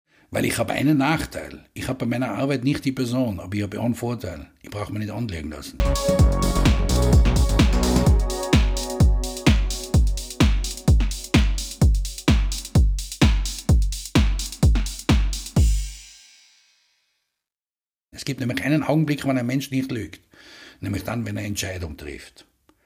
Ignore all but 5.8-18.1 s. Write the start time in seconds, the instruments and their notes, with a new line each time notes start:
Already playing: analog synth pad C#5 C#6
5.85 analog synth bass C#2, closed hi-hat
5.95 ambient pad F#4, open hi-hat, tambourine
6.08 closed hi-hat, tambourine, high conga
6.19 analog synth bass F#1, kick, closed hi-hat, tambourine
6.32 closed hi-hat
6.38 ambient pad C#5
6.42 open hi-hat, tambourine, high conga
6.55 analog synth bass F#1, snare, closed hi-hat, tambourine
6.65 kick, snare, closed hi-hat, tambourine
6.79 high conga
6.89 analog synth bass B1, open hi-hat, tambourine
6.96 closed hi-hat
7.02 closed hi-hat, tambourine
7.13 kick, closed hi-hat, tambourine
7.25 analog synth bass B1, snare, high conga
7.36 kick, open hi-hat, tambourine
7.49 analog synth bass G#1, closed hi-hat, tambourine
7.59 kick, snare, closed hi-hat, tambourine, high conga
7.73 analog synth bass B1, snare, tambourine
7.83 snare, open hi-hat, tambourine
7.96 snare, closed hi-hat, tambourine, high conga
8.06 kick, closed hi-hat
8.20 closed hi-hat
8.30 open hi-hat
8.43 closed hi-hat
8.53 kick, snare, closed hi-hat
8.77 open hi-hat
8.83 closed hi-hat
8.90 closed hi-hat
9.00 kick, closed hi-hat
9.24 open hi-hat
9.37 closed hi-hat
9.46 kick, snare, closed hi-hat
9.70 open hi-hat
9.84 closed hi-hat
9.94 kick, closed hi-hat
10.07 closed hi-hat
10.17 open hi-hat
10.30 closed hi-hat
10.40 kick, snare, closed hi-hat
10.64 open hi-hat
10.71 closed hi-hat
10.77 closed hi-hat
10.88 kick, closed hi-hat
11.00 snare
11.11 open hi-hat
11.24 closed hi-hat
11.34 kick, snare, closed hi-hat
11.58 open hi-hat
11.71 closed hi-hat
11.81 kick, closed hi-hat
11.95 closed hi-hat
12.05 open hi-hat
12.18 closed hi-hat
12.28 kick, snare, closed hi-hat
12.52 open hi-hat
12.58 closed hi-hat
12.65 closed hi-hat
12.75 kick, closed hi-hat
12.99 open hi-hat
13.12 closed hi-hat
13.21 kick, snare, closed hi-hat
13.45 open hi-hat
13.59 closed hi-hat
13.69 kick, closed hi-hat
13.82 closed hi-hat
13.92 open hi-hat
14.05 closed hi-hat
14.15 kick, snare, closed hi-hat
14.39 open hi-hat
14.46 closed hi-hat
14.52 closed hi-hat
14.63 kick, closed hi-hat
14.75 snare
14.86 open hi-hat
14.99 closed hi-hat
15.09 kick, snare, closed hi-hat
15.33 open hi-hat
15.46 closed hi-hat
15.56 kick, crash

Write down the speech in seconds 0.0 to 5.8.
Weil ich habe einen Nachteil. Ich habe bei meiner Arbeit nicht die Person, aber ich habe einen Vorteil. Ich brauche mich nicht anlegen lassen.